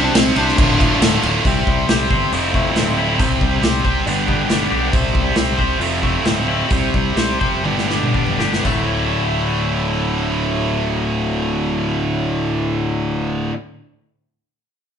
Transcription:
Already playing: C3 G3 C4 G4 C5
0.04 D4
0.14 C2 C3 G3 C4 G4 C5, snare, crash
0.36 C2 C4 D4 G4 C5, crash
0.48 snare
0.57 D1 D2 A2 D3 A3 F4, kick, crash
0.79 D2 A2 D3 A3 F4, kick, crash
1.00 D1 A2 D3 A3 F4, snare, crash
1.23 D1 D3 A3 F4, crash
1.45 C2 C3 G3 C4 G4 C5, kick, open hi-hat
1.67 C2 G3, kick
1.88 C2 G3 C4 G4 C5, snare, open hi-hat
2.10 G1 C4 G4 C5, kick
2.32 F1 F2 C3 F3 A3 C4 E4, open hi-hat
2.54 F3 A3 C4 E4, kick
2.75 D1 F2 C3 F3 A3 C4 E4, snare, open hi-hat
2.98 E4
3.18 C2 C3 G3 C4 G4 C5, kick, open hi-hat
3.41 C2 G3, kick
3.62 C2 G3 C4 G4 C5, snare, open hi-hat
3.84 C2 C4 G4 C5, kick
4.06 G1 G2 D3 G3 B3 D4 G4, open hi-hat
4.28 G3 B3 D4 G4, kick
4.49 G1 G2 D3 G3 B3 D4 G4, snare, open hi-hat
4.71 B1 G4
4.92 C2 C3 G3 C4 G4 C5, kick, open hi-hat
5.15 C2 G3, kick
5.36 C2 G3 C4 G4 C5, snare, open hi-hat
5.57 C2 C4 G4 C5, kick
5.79 F1 F2 C3 F3 A3 C4 E4, open hi-hat
6.01 F3 A3 C4 E4, kick
6.24 D1 F2 C3 F3 A3 C4 E4, snare, open hi-hat
6.48 E4
6.70 C2 C3 G3 C4 G4 C5, kick, open hi-hat
6.94 C2 G3, kick
7.16 C2 G3 C4 G4 C5, snare, open hi-hat
7.39 F1 C4 G4 C5, kick
7.63 G1 G2 D3 G3 B3 D4 G4, high tom
7.78 snare
7.88 G3 B3 D4 G4, snare
8.02 mid tom
8.13 G1 G2 D3 G3 B3 D4 G4, kick
8.27 mid tom
8.38 G1 G4, snare
8.53 snare
8.64 D1 D2 A2 D3 A3 E4, kick, floor tom, splash

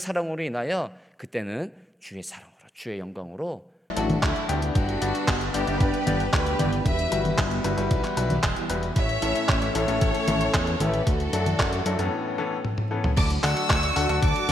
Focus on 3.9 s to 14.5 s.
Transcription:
Already playing: E3 A3 D4 F#4
3.96 A1 F#3 D4 E4 F#4 A4, closed hi-hat
4.10 closed hi-hat, high conga
4.23 D2 A3 E4, kick, clap, closed hi-hat
4.36 closed hi-hat
4.49 D2 G2 B3 D4 G4 G5, closed hi-hat
4.62 closed hi-hat
4.75 G1 D3 G3 B3 D4 F#4 B4, kick, closed hi-hat
4.89 closed hi-hat
5.01 G1 G2 G3 B3 D4 D5, closed hi-hat
5.15 closed hi-hat
5.28 G1, kick, clap, closed hi-hat
5.41 closed hi-hat
5.54 G1 G2 B3 D4 E4 G4 D5, closed hi-hat
5.67 G1 G2 B3 D4 G4 D5, closed hi-hat
5.80 G1 G4 B4, kick, closed hi-hat
5.94 closed hi-hat
6.07 G1 G2 B3 D4 G4 D5, closed hi-hat, high conga
6.20 closed hi-hat
6.33 D2 G4 B4, kick, clap, closed hi-hat
6.46 closed hi-hat
6.59 G1 E3 B3 D4 G4 D5, closed hi-hat, high conga
6.73 closed hi-hat
6.85 E1 E3 B3 F#4 B4 E5, kick, closed hi-hat
6.99 closed hi-hat
7.12 G1 G3 E4 F#4 B4, closed hi-hat
7.25 closed hi-hat, high conga
7.38 G1, kick, clap, closed hi-hat
7.51 closed hi-hat
7.64 G1 G3 E4 F#4 B4, closed hi-hat
7.78 G1 G3 E4 F#4 B4, closed hi-hat
7.91 B1, kick, closed hi-hat
8.04 clap, closed hi-hat
8.17 B1 G3 E4 F#4 B4, closed hi-hat
8.30 closed hi-hat, high conga
8.43 E1, kick, clap, closed hi-hat
8.56 closed hi-hat
8.70 E1 G3 E4 F#4 B4, closed hi-hat
8.83 closed hi-hat
8.96 A1 A3 C#4 A4 C#5 E5, kick, closed hi-hat
9.09 closed hi-hat
9.22 A1 A2 C#4 E4 A4 E5, closed hi-hat
9.36 closed hi-hat
9.49 A1, kick, clap, closed hi-hat
9.62 closed hi-hat
9.75 A1 A2 C#4 E4 A4 C#5 E5, closed hi-hat
9.88 A1 A2 C#4 E4 A4 E5, closed hi-hat
10.01 A1, kick, closed hi-hat
10.15 closed hi-hat
10.28 A1 A2 C#4 E4 A4 E5, closed hi-hat, high conga
10.41 closed hi-hat
10.54 E2, kick, clap, closed hi-hat
10.67 closed hi-hat
10.80 A1 C#4 E4 G4 A4 B4 E5, closed hi-hat, high conga
10.94 closed hi-hat
11.07 D2 D4 F#4 A4, kick, closed hi-hat
11.20 closed hi-hat
11.33 F#2 F#3 D4 E4 A4, closed hi-hat
11.46 closed hi-hat, high conga
11.59 F#2, kick, clap, closed hi-hat
11.73 closed hi-hat
11.86 F#2 F#3 D4 E4 A4, closed hi-hat
11.99 F#2 A2 E3 B3 C#4 A4, closed hi-hat
12.38 A2 E3 B3 C#4 A4
12.65 high tom
12.78 high tom
12.91 E3 B3 C#4 A4
13.04 mid tom
13.17 D2 D3 F#3 A3 F#4 A5 D6, kick, closed hi-hat, crash
13.30 closed hi-hat
13.43 D2 D3 D4 F#4 A4 F#5 C#6 E6, clap, open hi-hat
13.57 closed hi-hat
13.70 D2, kick, clap, closed hi-hat
13.83 closed hi-hat
13.96 D2 D3 D4 F#4 A4 F#5, open hi-hat
14.09 D2 D3 D4 F#4 A4 F#5, closed hi-hat
14.22 D2 A5 D6, kick, closed hi-hat
14.36 closed hi-hat
14.49 D4

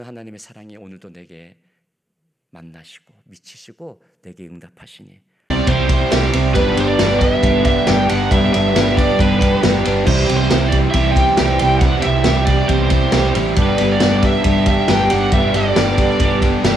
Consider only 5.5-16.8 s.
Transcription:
Already playing: C3 G3 C4 E4 G4 C5 D5
5.66 C2 G3 C4 E4 C5, kick, ride
5.89 C4 E4 G4, kick, ride
6.10 C2 C3 G3 C4 E4 G4 C5, snare, ride
6.33 C2 C4 E4 G4 C5, ride
6.53 G1 G2 D3 G3 B3 D4 G4 B4 D5, kick, ride
6.76 G1 G3 B3 D4 G4 B4, ride
6.80 C5
6.88 D5
6.99 G1 G2 D3 G3 B3 D4 G4 B4, snare, ride
7.20 B3 D4 B4 E5, kick, ride
7.24 G3
7.43 G1 G3 B3 D4 B4, kick, ride
7.64 G3 B3 D4 G4 E5, kick, ride
7.87 G1 G2 D3 G3 B3 D4 G4 B4 G5, snare, ride
8.07 G1 B3 D4 G4 B4 F#5, ride
8.12 G3
8.31 G1 G2 D3 G3 B3 D4 G4 B4 E5, kick, ride
8.52 G1 G3 B3 D4 G4 B4 E5, ride
8.75 G1 G2 D3 G3 B3 D4 G4 B4, snare, ride
8.97 G3 B3 D4 B4 D5, kick, ride
9.19 G1 G3 B3 D4 B4, kick, ride
9.39 G3 B3 D4 G4, kick, ride
9.63 G1 G2 D3 G3 B3 D4 G4 B4, snare, ride
9.83 G1 D4 G4 B4, ride
9.87 G3 B3
10.04 C2 C3 E3 G3 C4 E4 G4 C5 E5, kick, crash
10.29 C2 G3 C4 E4 G4, ride
10.37 C5
10.50 C2 C3 E3 G3 C4 E4 G4, snare, ride
10.68 G4 D5, kick, ride
10.73 C4 E4
10.90 C2 G3 C4 E5, kick, ride
10.95 E4 G4
11.11 G5
11.15 G3 E4 G4, kick, ride
11.37 C2 C3 E3 G3 C4 E4 G4, snare, ride
11.59 C2 G3 C4 E4 G4, ride
11.79 C2 C3 E3 G3 C4 E4 G4 F#5, kick, ride
12.01 C2 G3 E4 G4 E5, ride
12.05 C4
12.24 C2 C3 E3 G3 C4 E4 G4, snare, ride
12.45 G4 D5, kick, ride
12.50 C4 E4
12.68 C2 G3 C4 E4 C5, kick, ride
12.72 G4
12.90 G3 E4 G4, kick, ride
13.12 C2 C3 E3 G3 C4 E4 G4, snare, ride
13.35 A1 G3 C4 E4 G4, ride
13.56 G1 G2 D3 G3 B3 D4 G4 B4 D5, kick, ride
13.62 B4
13.78 G1 G3 B3 D4 G4, ride
13.92 D5
14.00 G1 G2 D3 G3 B3 D4 G4, snare, ride
14.16 D5
14.22 G3 B3 D4 G4 E5, kick, ride
14.44 G1 G3 B3 D4 G4, kick, ride
14.66 G3 B3 D4 G4 E5, kick, ride
14.88 G1 G2 D3 G3 B3 D4 G4 G5, snare, ride
15.10 G1 G3 B3 D4 G4 F#5, ride
15.32 G1 G2 D3 G3 B3 D4 G4 A4 E5, kick, ride
15.54 G1 G3 B3 D4 G4 D5, ride
15.76 G1 G2 D3 G3 B3 D4 G4, snare, ride
15.98 G3 B3 D4 G4, kick, ride
16.20 G1 G3 B3 D4, kick, ride
16.24 G4
16.42 G3 B3 D4 G4, kick, ride
16.63 G1 G2 D3 G3 B3 D4 G4, snare, ride

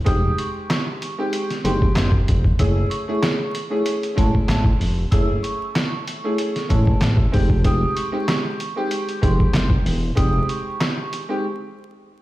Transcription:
0.04 F1 G#3 C4 D#4 G4 D#6, kick, closed hi-hat
0.38 C#6, closed hi-hat
0.70 snare, clap, closed hi-hat
1.02 closed hi-hat
1.18 G#3 C4 D#4 G4
1.33 closed hi-hat
1.50 snare, closed hi-hat
1.64 F#1 G#3 C4 D#4 G4 C6, closed hi-hat
1.82 kick
1.96 F#1, snare, clap, closed hi-hat
2.12 kick
2.28 F1, kick, closed hi-hat
2.44 kick
2.58 F#1 A3 C#4 E4 G#4 E6, kick, closed hi-hat
2.90 C#6, closed hi-hat
3.08 A3 C#4 E4 G#4
3.23 snare, clap, closed hi-hat
3.55 closed hi-hat
3.70 A3 C#4 E4 G#4
3.86 closed hi-hat
4.03 closed hi-hat
4.15 A1 G#3 A3 C#4 E4 A5, kick, closed hi-hat
4.35 kick
4.49 A1, snare, clap, closed hi-hat
4.65 kick
4.80 F1, open hi-hat
5.11 F#1 A3 C#4 E4 G#4 E6, kick, closed hi-hat
5.43 C#6, closed hi-hat
5.75 snare, clap, closed hi-hat
6.07 closed hi-hat
6.24 A3 C#4 E4 G#4
6.38 closed hi-hat
6.56 snare, closed hi-hat
6.69 A1 G#3 A3 C#4 E4 A5, kick, closed hi-hat
6.87 kick
7.01 A1, snare, clap, closed hi-hat
7.17 kick
7.32 F1 G#3 C4 D#4 G4, kick, open hi-hat
7.50 kick
7.64 G#3 C4 D#4 G4 D#6, kick, closed hi-hat
7.95 C#6, closed hi-hat
8.12 G#3 C4 D#4 G4
8.28 snare, clap, closed hi-hat
8.60 closed hi-hat
8.76 G#3 C4 D#4 G4
8.91 closed hi-hat
9.09 closed hi-hat
9.21 F1 G#3 C4 D#4 G4 C6, kick, closed hi-hat
9.40 kick
9.54 F#1, snare, clap, closed hi-hat
9.70 kick
9.86 E1, open hi-hat
10.15 F1 G#3 C4 D#4 G4 D#6, kick, closed hi-hat
10.49 C#6, closed hi-hat
10.81 snare, clap, closed hi-hat
11.13 closed hi-hat
11.29 G#3 C4 D#4 G4

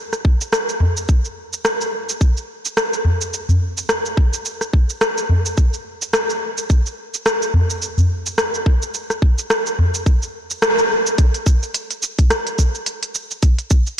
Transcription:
0.13 cross-stick, cabasa
0.25 kick
0.41 cabasa
0.53 cross-stick, cabasa
0.69 cabasa
0.80 udu
0.97 cabasa
1.09 kick, cabasa
1.25 cabasa
1.53 cabasa
1.65 cross-stick, cabasa
1.81 cabasa
2.09 cabasa
2.21 kick, cabasa
2.37 cabasa
2.65 cabasa
2.77 cross-stick, cabasa
2.93 cabasa
3.05 udu
3.21 cabasa
3.34 cabasa
3.49 udu, cabasa
3.78 cabasa
3.89 cross-stick, cabasa
4.05 cabasa
4.17 kick
4.33 cabasa
4.45 cabasa
4.61 cross-stick, cabasa
4.73 kick
4.90 cabasa
5.01 cross-stick, cabasa
5.18 cabasa
5.29 udu
5.46 cabasa
5.57 kick, cabasa
5.74 cabasa
6.02 cabasa
6.13 cross-stick, cabasa
6.30 cabasa
6.58 cabasa
6.70 kick, cabasa
6.86 cabasa
7.14 cabasa
7.26 cross-stick, cabasa
7.42 cabasa
7.54 udu
7.70 cabasa
7.82 cabasa
7.98 udu, cabasa
8.26 cabasa
8.38 cross-stick, cabasa
8.54 cabasa
8.66 kick
8.82 cabasa
8.94 cabasa
9.10 cross-stick, cabasa
9.22 kick
9.38 cabasa
9.50 cross-stick, cabasa
9.66 cabasa
9.79 udu
9.95 cabasa
10.06 kick, cabasa
10.22 cabasa
10.50 cabasa
10.62 cross-stick, cabasa
10.79 cabasa
11.07 cabasa
11.18 kick, closed hi-hat, cabasa
11.34 closed hi-hat, cabasa
11.46 kick, cabasa
11.63 cabasa
11.74 closed hi-hat, cabasa
11.91 closed hi-hat, cabasa
12.03 cabasa
12.19 kick, closed hi-hat, cabasa
12.30 cross-stick, closed hi-hat, cabasa
12.47 closed hi-hat, cabasa
12.59 kick, cabasa
12.75 cabasa
12.86 closed hi-hat, cabasa
13.03 closed hi-hat, cabasa
13.15 cabasa
13.31 cabasa
13.43 kick, closed hi-hat, cabasa
13.59 closed hi-hat, cabasa
13.71 kick, cabasa
13.87 cabasa

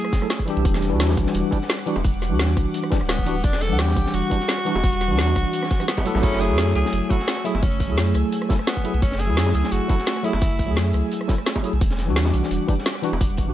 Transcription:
Already playing: A3 E4 G#4 E6
0.05 cross-stick
0.13 kick, snare, closed hi-hat
0.21 F#3 A3 E4 A4, cross-stick
0.30 snare, closed hi-hat
0.39 kick, closed hi-hat
0.45 E3 G3 D4, closed hi-hat
0.50 G4
0.57 B1, closed hi-hat
0.65 E1 G3 F#5 D6, kick, closed hi-hat
0.74 snare, closed hi-hat
0.82 snare, closed hi-hat
0.90 E2 E3 G3 D4
0.94 F#4
1.00 snare, closed hi-hat
1.09 snare, high bongo
1.17 B1, kick, closed hi-hat
1.26 snare
1.35 E1, closed hi-hat
1.51 E3 G3 D4 G4, kick, closed hi-hat
1.61 snare
1.69 snare, closed hi-hat
1.79 cross-stick, closed hi-hat
1.86 E3 G3 D4 F#4, closed hi-hat
1.96 E1, closed hi-hat, high bongo
2.04 kick, closed hi-hat
2.14 closed hi-hat
2.22 snare, closed hi-hat
2.29 E2 E3 G3 D4
2.33 F#4
2.39 snare, closed hi-hat
2.48 closed hi-hat
2.57 B1, kick, cross-stick, closed hi-hat
2.74 closed hi-hat
2.84 cross-stick
2.91 E3 G3 D4 G4, kick, snare, closed hi-hat
3.01 D1, cross-stick
3.09 B3, snare, closed hi-hat
3.18 kick, closed hi-hat
3.25 E3 G3 D4 F#4, closed hi-hat
3.36 closed hi-hat
3.44 E1 D4, kick, closed hi-hat
3.53 snare, closed hi-hat
3.61 A4, snare, closed hi-hat
3.68 E2 E3 G3 D4
3.73 F#5
3.79 G4, snare, closed hi-hat
3.88 snare, high bongo
3.96 B1, kick, closed hi-hat
4.06 snare
4.14 E1 F#4, closed hi-hat
4.30 E3 G3 D4 G4, kick, closed hi-hat
4.40 snare
4.48 snare, closed hi-hat
4.58 cross-stick, closed hi-hat
4.65 E3 G3 D4 F#4, closed hi-hat
4.75 E1, closed hi-hat, high bongo
4.84 kick, closed hi-hat
4.93 closed hi-hat
5.01 snare, closed hi-hat
5.08 E2 E3 G3 D4
5.13 F#4
5.18 snare, closed hi-hat
5.27 closed hi-hat, high bongo
5.36 B1, kick, cross-stick, closed hi-hat
5.53 closed hi-hat
5.63 cross-stick, snare
5.71 kick, snare, closed hi-hat
5.79 E3 G3 D4 G4, cross-stick, closed hi-hat
5.88 B3, snare, closed hi-hat
5.97 kick, snare, closed hi-hat, high bongo
6.04 F#3 A3 E4 A4, closed hi-hat
6.15 A1, snare, closed hi-hat, high bongo
6.22 F#1 F#3 A3 C#4 E4 G#4 G#5 E6, kick, closed hi-hat, crash
6.32 snare, closed hi-hat
6.40 G#4, snare, closed hi-hat
6.47 F#2 F#3 A3 E4
6.52 G#4
6.58 snare, closed hi-hat
6.67 snare, closed hi-hat, high bongo
6.75 C#2 G#4, closed hi-hat
6.85 snare
6.93 F#1, closed hi-hat
7.09 F#3 A3 E4 F#4 A4, kick, closed hi-hat
7.20 snare
7.28 snare, closed hi-hat
7.36 cross-stick, closed hi-hat
7.44 F#3 A3 E4 G#4, closed hi-hat
7.55 F#1, high bongo
7.63 C#4, kick, closed hi-hat
7.72 closed hi-hat
7.80 kick, closed hi-hat
7.87 F#2 F#3 A3 E4
7.92 G#4
7.97 snare, closed hi-hat
8.06 closed hi-hat
8.14 C#2, cross-stick, closed hi-hat
8.32 closed hi-hat
8.42 cross-stick
8.49 F#3 A3 E4 A4, kick, snare, closed hi-hat
8.59 cross-stick
8.67 B3, snare, closed hi-hat
8.76 kick, closed hi-hat
8.84 F#3 A3 E4 G#4, closed hi-hat
8.94 B1, closed hi-hat
9.02 F#1 C#4, kick, closed hi-hat
9.12 snare, closed hi-hat
9.19 G#4, snare, closed hi-hat
9.26 F#2 F#3 A3 E4
9.31 G#4
9.37 snare, closed hi-hat
9.46 snare, closed hi-hat, high bongo
9.54 C#2 G#4, closed hi-hat
9.63 snare
9.72 F#1 F#4, closed hi-hat
9.88 F#3 A3 E4 A4, kick, closed hi-hat
9.98 snare
10.06 snare, closed hi-hat
10.16 cross-stick, closed hi-hat
10.23 F#3 A3 E4 G#4, closed hi-hat
10.33 F#1, high bongo
10.41 kick, closed hi-hat
10.51 closed hi-hat
10.59 kick, closed hi-hat
10.66 F#2 F#3 A3 E4
10.71 G#4
10.76 snare, closed hi-hat
10.86 closed hi-hat
10.93 C#2, cross-stick, closed hi-hat
11.12 closed hi-hat
11.21 cross-stick
11.28 F#3 A3 E4 A4, kick, snare, closed hi-hat
11.38 cross-stick
11.46 snare, closed hi-hat
11.56 kick, closed hi-hat, high bongo
11.63 F#3 A3 E4 G#4, closed hi-hat
11.73 B1, closed hi-hat
11.81 E1 G3 F#5 D6, kick, closed hi-hat
11.91 snare, closed hi-hat
11.98 snare, closed hi-hat
12.06 E2 E3 G3 D4
12.10 F#4
12.16 snare, closed hi-hat
12.25 snare, closed hi-hat, high bongo
12.34 B1, closed hi-hat
12.43 snare
12.51 E1, closed hi-hat
12.67 E3 G3 D4 G4, kick, closed hi-hat
12.78 snare
12.86 snare, closed hi-hat
12.95 cross-stick, closed hi-hat
13.02 E3 G3 D4 F#4, closed hi-hat
13.13 E1, high bongo
13.21 kick, closed hi-hat
13.30 closed hi-hat
13.37 kick, closed hi-hat
13.45 E2 E3 G3 D4
13.50 F#4

